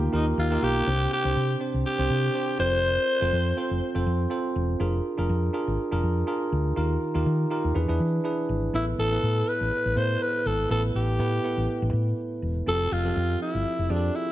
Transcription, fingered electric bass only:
0.13 0.31 D#2 medium
0.38 0.56 D#2 loud
0.62 0.81 B1 medium
0.87 1.05 C2 loud
1.25 1.33 C2 medium
1.36 1.54 C3 loud
1.74 1.82 C2 medium
1.99 2.07 C2 medium
2.10 2.28 C3 medium
2.59 2.96 F1 medium
3.22 3.30 F1 loud
3.33 3.51 F2 loud
3.71 3.79 F1 medium
3.95 4.04 F1 medium
4.06 4.25 F2 loud
4.56 4.74 E1 medium
4.80 4.98 F1 loud
5.18 5.27 F1 medium
5.29 5.48 F2 loud
5.67 5.76 G#1 medium
5.92 6.00 F1 loud
6.03 6.22 F2 medium
6.52 6.71 D2 loud
6.77 6.95 D#2 loud
7.15 7.23 D#2 loud
7.26 7.45 D#3 loud
7.64 7.73 D#2 medium
7.75 7.85 E2 loud
7.89 7.97 E2 loud
8.00 8.18 E3 loud
8.49 8.68 G#1 medium
8.74 8.92 A1 loud
8.98 9.17 A1 medium
9.23 9.41 A2 medium
9.61 9.69 A1 medium
9.85 9.94 A1 loud
9.96 10.15 A2 medium
10.46 10.64 G#1 medium
10.70 10.89 A1 loud
10.95 11.19 A1 medium
11.19 11.38 A2 medium
11.57 11.66 A1 medium
11.82 11.90 A1 medium
11.93 12.12 A2 medium
12.42 12.61 E1 medium
12.67 12.85 F1 loud
12.92 13.10 F1 medium
13.16 13.35 F2 loud
13.54 13.63 G1 medium
13.79 13.87 F1 loud
13.90 14.08 F2 medium

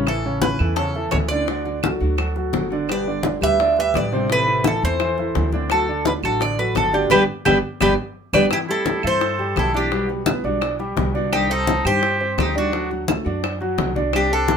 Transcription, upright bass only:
0.00 0.54 A1 medium
0.60 1.09 E2 medium
1.13 1.95 D2 medium
2.01 2.50 D2 medium
2.54 3.36 G1 medium
3.42 3.91 D2 medium
3.95 4.77 A1 medium
4.83 5.32 E2 medium
5.36 6.18 D2 medium
6.23 6.72 A1 medium
6.76 7.09 G1 medium
7.11 7.24 G1 medium
7.47 7.60 G1 medium
7.81 7.94 G1 medium
8.33 8.47 G1 medium
9.04 9.53 G2 medium
9.57 10.39 B1 medium
10.44 10.93 B1 medium
10.97 11.79 C2 medium
11.85 12.34 G2 medium
12.38 13.20 D2 medium
13.26 13.75 F#2 medium
13.78 14.57 C2 medium

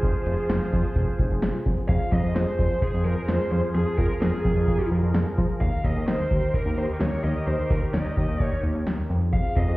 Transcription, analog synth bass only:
0.03 0.13 F1 loud
0.26 0.36 F1 loud
0.49 0.59 F1 loud
0.73 0.83 F2 loud
0.96 1.06 F1 loud
1.19 1.29 F1 loud
1.31 1.41 F1 loud
1.42 1.52 F1 loud
1.66 1.76 F1 medium
1.89 1.99 F2 loud
2.12 2.22 F2 loud
2.24 2.34 F2 loud
2.35 2.45 F2 loud
2.59 2.69 F2 loud
2.94 3.04 F2 loud
3.05 3.15 F2 loud
3.29 3.39 F2 loud
3.52 3.62 F2 medium
3.75 3.85 F2 loud
3.98 4.08 F2 loud
4.21 4.32 F2 loud
4.45 4.55 F2 loud
4.56 4.66 F2 loud
4.68 4.78 F2 loud
4.91 5.01 F2 loud
5.03 5.13 F2 medium
5.14 5.25 F2 loud
5.38 5.48 F3 loud
5.61 5.71 D#2 loud
5.84 5.94 D#2 loud
5.96 6.06 D#2 loud
6.08 6.18 D#2 loud
6.31 6.41 D#2 medium
6.66 6.76 D#2 loud
6.77 6.87 D#2 loud
7.01 7.11 D#2 loud
7.24 7.34 D#2 loud
7.47 7.57 D#2 loud
7.70 7.80 D#2 loud
7.94 8.04 D#2 loud
8.17 8.27 D#2 loud
8.28 8.38 D#2 medium
8.40 8.50 D#2 loud
8.63 8.73 D#2 loud
8.75 8.85 D#2 loud
8.87 8.97 D#2 loud
9.10 9.40 F2 loud
9.56 9.66 F2 medium
9.68 9.77 F2 loud

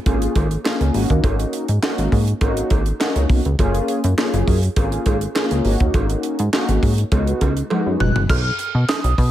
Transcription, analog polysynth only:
0.06 0.47 A#3 medium
0.06 0.47 C#4 medium
0.06 0.47 F4 medium
0.06 0.47 G#4 medium
0.65 0.93 A#3 medium
0.65 0.93 C#4 medium
0.65 0.94 F4 medium
0.65 0.95 G#4 medium
0.94 1.65 A#3 medium
0.94 1.66 C#4 medium
0.94 1.66 D#4 medium
0.94 1.66 F#4 loud
1.82 2.23 A#3 medium
1.82 2.23 C#4 medium
1.82 2.23 D#4 medium
1.82 2.23 F#4 medium
2.41 2.82 A#3 medium
2.41 2.82 C#4 medium
2.41 2.82 D#4 medium
2.41 2.82 F#4 loud
2.99 3.41 A#3 medium
2.99 3.41 C#4 medium
2.99 3.41 D#4 medium
2.99 3.41 F#4 loud
3.59 4.00 A#3 medium
3.59 4.00 C#4 loud
3.59 4.00 F4 medium
3.59 4.00 G#4 loud
4.17 4.58 A#3 medium
4.17 4.58 C#4 medium
4.17 4.58 F4 medium
4.17 4.59 G#4 medium
4.76 5.17 A#3 medium
4.76 5.17 C#4 medium
4.76 5.17 F4 medium
4.76 5.18 G#4 medium
5.35 5.63 A#3 medium
5.35 5.63 C#4 medium
5.35 5.65 F4 medium
5.35 5.65 G#4 medium
5.64 6.36 A#3 medium
5.64 6.36 C#4 medium
5.64 6.36 D#4 medium
5.64 6.36 F#4 loud
6.53 6.94 A#3 medium
6.53 6.94 C#4 medium
6.53 6.94 D#4 medium
6.53 6.94 F#4 loud
7.11 7.52 G#3 medium
7.11 7.52 B3 medium
7.11 7.53 D#4 medium
7.11 7.53 F#4 medium
7.71 8.11 G#3 medium
7.71 8.11 B3 medium
7.71 8.12 D#4 medium
7.71 8.12 F#4 medium

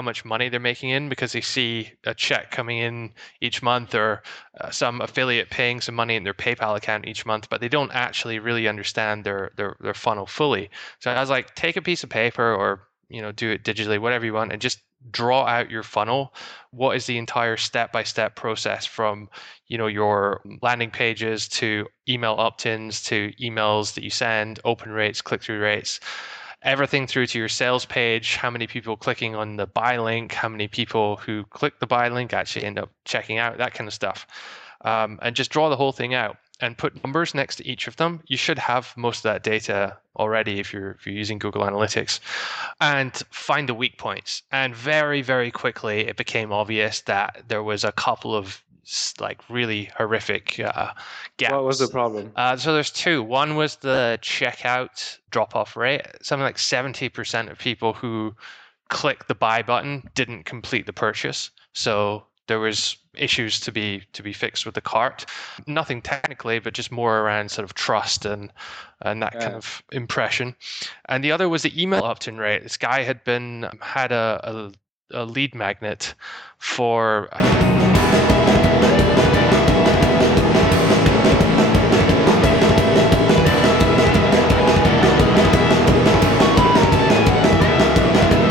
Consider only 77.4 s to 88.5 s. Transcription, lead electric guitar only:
78.31 78.81 E5 loud
78.82 79.16 D5 loud
79.17 79.33 B4 medium
79.35 79.51 D5 medium
79.52 80.18 E5 loud
82.43 82.93 E5 loud
82.96 83.29 E5 loud
83.30 83.46 B4 loud
83.45 83.64 D5 loud
83.64 84.31 E5 loud
84.52 84.67 B4 medium
84.52 84.67 G#5 loud
84.68 84.84 B4 loud
84.68 84.85 G#5 medium
84.84 85.01 D5 medium
84.84 85.01 F#5 medium
85.02 85.18 D5 medium
85.02 85.21 F#5 medium
85.20 85.35 G#4 medium
85.20 85.36 E5 loud
85.36 85.52 G#4 medium
85.36 85.53 E5 medium
85.54 85.71 E5 loud
86.41 86.57 C#6 loud
86.58 86.75 B5 loud
86.76 86.92 A#5 medium
86.92 87.09 A5 loud
87.09 87.26 G#5 loud
87.29 87.44 F#5 medium
87.45 87.60 E5 medium
87.61 88.51 E5 loud

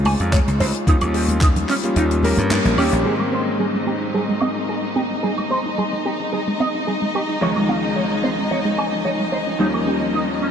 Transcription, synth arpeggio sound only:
3.05 3.16 G3 medium
3.20 3.26 G#3 medium
3.32 3.40 C4 medium
3.47 3.53 D#4 medium
3.60 3.71 G3 medium
3.75 3.81 G#3 medium
3.87 3.98 C4 medium
4.01 4.11 D#4 medium
4.15 4.25 G3 medium
4.29 4.35 G#3 medium
4.42 4.49 C4 loud
4.56 4.63 D#4 medium
4.69 4.80 G3 medium
4.84 4.90 G#3 medium
4.96 5.07 C4 medium
5.11 5.20 D#4 medium
5.24 5.35 G3 medium
5.39 5.45 G#3 medium
5.51 5.58 C4 medium
5.66 5.72 D#4 medium
5.78 5.89 G3 medium
5.93 5.99 G#3 medium
6.06 6.16 C4 medium
6.20 6.30 D#4 medium
6.33 6.44 G3 medium
6.48 6.54 G#3 medium
6.60 6.67 C4 medium
6.75 6.81 D#4 medium
6.88 6.98 G3 medium
7.02 7.08 G#3 medium
7.15 7.25 C4 loud
7.30 7.39 D#4 medium
7.42 7.53 F3 medium
7.56 7.63 G#3 medium
7.69 7.76 C4 medium
7.83 7.90 C#4 medium
7.96 8.07 F3 medium
8.11 8.17 G#3 medium
8.24 8.35 C4 medium
8.38 8.48 C#4 medium
8.51 8.62 F3 loud
8.65 8.72 G#3 medium
8.78 8.85 C4 loud
8.92 8.99 C#4 medium
9.06 9.16 F3 medium
9.20 9.26 G#3 medium
9.33 9.43 C4 medium
9.47 9.57 C#4 medium
9.60 9.71 G3 medium
9.74 9.81 A#3 medium
9.87 9.94 C#4 loud
10.01 10.08 D#4 medium
10.14 10.25 G3 medium
10.29 10.35 A#3 medium
10.41 10.51 C#4 medium

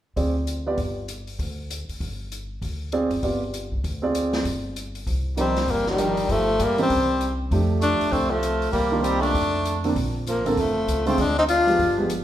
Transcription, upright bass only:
0.17 0.75 D2 medium
0.77 1.36 G1 medium
1.39 1.85 D2 medium
1.89 muted upright bass stroke soft
2.00 2.59 G1 medium
2.62 3.08 D2 medium
3.10 3.22 F#1 medium
3.22 3.69 G1 medium
3.72 3.83 C2 soft
3.84 4.42 D2 medium
4.45 5.03 G1 medium
5.07 5.65 C2 medium
5.68 6.26 G1 medium
6.29 6.57 G1 medium
6.60 6.88 G2 medium
6.90 7.48 C2 medium
7.51 7.97 F2 medium
8.00 muted upright bass stroke soft
8.12 8.70 C2 medium
8.73 9.31 C2 medium
9.35 9.93 F2 medium
9.96 10.42 A#1 medium
10.45 10.56 A1 medium
10.57 10.86 F1 medium
10.87 11.16 C#2 medium
11.18 11.76 D2 medium
11.79 12.23 G1 medium

